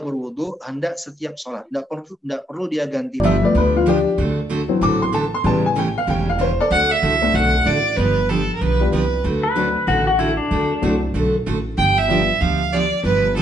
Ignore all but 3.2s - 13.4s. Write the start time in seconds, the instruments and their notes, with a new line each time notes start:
Already playing: upright bass G1
3.23 steel-string acoustic guitar D3 F3 B3 D4 G4, upright piano E5
3.42 upright piano F3 A3 B3 D5
3.54 upright bass D2, steel-string acoustic guitar D3 F3 B3 D4 G4, upright piano B4
3.76 upright piano F4
3.86 steel-string acoustic guitar D3 F3 B3 D4 G4, upright piano D4 G4
4.18 upright bass D2, steel-string acoustic guitar D3 A3 C4 F#4 A4
4.49 steel-string acoustic guitar D3 A3 C4 F#4 A4
4.68 upright piano E3 F#3 C4
4.81 upright bass A1, steel-string acoustic guitar D3 A3 C4 F#4 A4, upright piano D6
5.02 upright piano C6
5.12 steel-string acoustic guitar D3 A3 C4 F#4 A4, upright piano A5
5.34 upright piano C6
5.44 upright bass A1, upright piano C#3 G3 B3 A5, steel-string acoustic guitar C#3 E3 A3 C#4 G4
5.66 upright piano G#5
5.76 steel-string acoustic guitar C#3 E3 A3 C#4 G4, upright piano G5
5.98 upright piano F5
6.07 upright bass E1, steel-string acoustic guitar C#3 E3 A3 C#4 G4, upright piano G5
6.29 upright piano F5
6.38 steel-string acoustic guitar C#3 E3 A3 C#4 G4, upright piano C5
6.61 upright piano A4 D5
6.71 upright bass D2, steel-string acoustic guitar D3 A3 C4 F#4 A4, fiddle F#5
6.91 fiddle E5
7.02 upright bass C2, steel-string acoustic guitar D3 A3 C4 F#4 A4
7.21 upright piano A3 C4 D4 F#4 A4
7.34 upright bass B1, steel-string acoustic guitar D3 A3 C4 F#4 A4, fiddle F#5
7.66 upright bass A1, steel-string acoustic guitar D3 A3 C4 F#4 A4, fiddle D5
7.97 upright bass G1, steel-string acoustic guitar D3 F3 B3 D4 G4, fiddle B4
8.29 steel-string acoustic guitar D3 F3 B3 D4 G4, fiddle A4
8.55 fiddle A#4
8.61 upright bass B1, steel-string acoustic guitar D3 F3 B3 D4 G4, fiddle B4
8.80 upright piano G3 B3 D4 F4 G4
8.92 upright bass C2, steel-string acoustic guitar D3 F3 B3 D4 G4, fiddle B4
9.24 upright bass D2, steel-string acoustic guitar D3 A3 C4 F#4 A4
9.43 pedal steel guitar B4
9.55 steel-string acoustic guitar D3 A3 C4 F#4 A4, upright piano F#3 A3 C4 D4 F#4
9.87 upright bass A1, steel-string acoustic guitar D3 A3 C4 F#4 A4, pedal steel guitar F#4
10.07 pedal steel guitar F#4
10.19 steel-string acoustic guitar D3 A3 C4 F#4 A4, pedal steel guitar E4
10.37 pedal steel guitar D4
10.51 upright bass D2, steel-string acoustic guitar D3 A3 C4 F#4 A4
10.81 upright bass C2, steel-string acoustic guitar D3 A3 C4 F#4 A4, upright piano F#3 A3 C4 D4 F#4
11.14 upright bass B1, steel-string acoustic guitar D3 A3 C4 F#4 A4
11.46 upright bass A1, steel-string acoustic guitar D3 A3 C4 F#4 A4
11.78 upright bass G1, steel-string acoustic guitar D3 F3 B3 D4 G4, fiddle G5
11.98 fiddle E5
12.08 steel-string acoustic guitar D3 F3 B3 D4 G4, upright piano F3 G3 B3 D4 F4
12.41 upright bass D2, steel-string acoustic guitar D3 F3 B3 D4 G4, fiddle F5
12.73 steel-string acoustic guitar D3 F3 B3 D4 G4, fiddle D5
13.04 upright bass G1, steel-string acoustic guitar D3 F3 B3 D4 G4, fiddle B4
13.36 steel-string acoustic guitar D3 F3 B3 D4 G4, fiddle A4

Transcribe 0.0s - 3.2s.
berwudhu hendak setiap sholat. Tidak perlu, tidak perlu dia ganti